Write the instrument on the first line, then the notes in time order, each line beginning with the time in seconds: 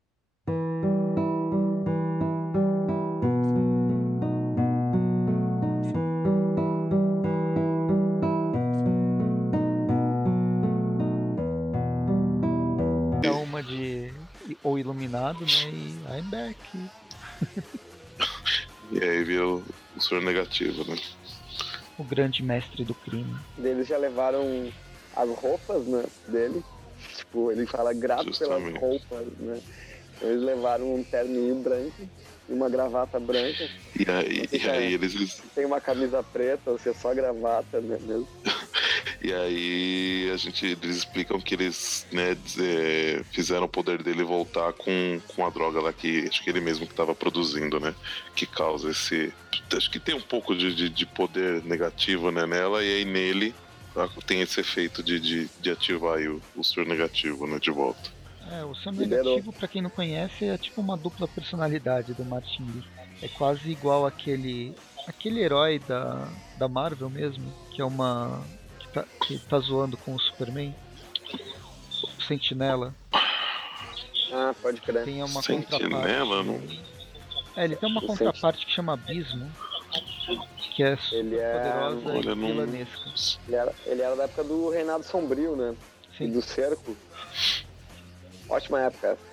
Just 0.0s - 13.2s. nylon-string guitar
0.47 E3
0.83 G3
1.17 E4
1.52 G3
1.86 E3
2.21 E4
2.54 G3
2.88 E4
3.22 B2
3.56 F#3
3.89 A3
4.22 D#4
4.57 B2
4.93 F#3
5.27 A3
5.62 D#4
5.94 E3
6.25 G3
6.57 E4
6.91 G3
7.24 E3
7.56 E4
7.89 G3
8.22 E4
8.53 B2
8.86 F#3
9.20 A3
9.53 D#4
9.89 B2
10.25 F#3
10.63 A3
11.00 D#4
11.37 E2
11.74 B2
12.07 G3
12.43 E4
12.78 E2
13.12 B2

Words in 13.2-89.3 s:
dá uma de ou iluminado, né? E I'm back. e aí viu o senhor negativo, né? O grande mestre do crime. Eles já levaram as roupas, né, dele. Tipo, ele fala grato Justamente. pelas roupas, né? Então eles levaram um terninho branco e uma gravata branca. E aí, e aí eles. Tem uma camisa preta, ou se é só gravata, né, mesmo. E aí a gente, eles explicam que eles né, é, fizeram o poder dele voltar com, com a droga lá que acho que ele mesmo que estava produzindo, né? Que causa esse. Acho que tem um pouco de, de, de poder negativo né, nela, e aí nele ah, tem esse efeito de, de, de ativar aí o, o ser negativo né, de volta. É, o seu Liberou. negativo, pra quem não conhece, é tipo uma dupla personalidade do Martin Lee. É quase igual aquele aquele herói da, da Marvel mesmo, que é uma que tá, que tá zoando com o Superman. O Sentinela. Ah, pode crer. Tem uma Sentinela, contraparte. É, ele tem uma contraparte que chama Abismo. Que é super Ele é- poderosa Olha, e não- vilanesca. Ele era, ele era da época do Reinado Sombrio, né? E Sim. do Cerco. Ótima época,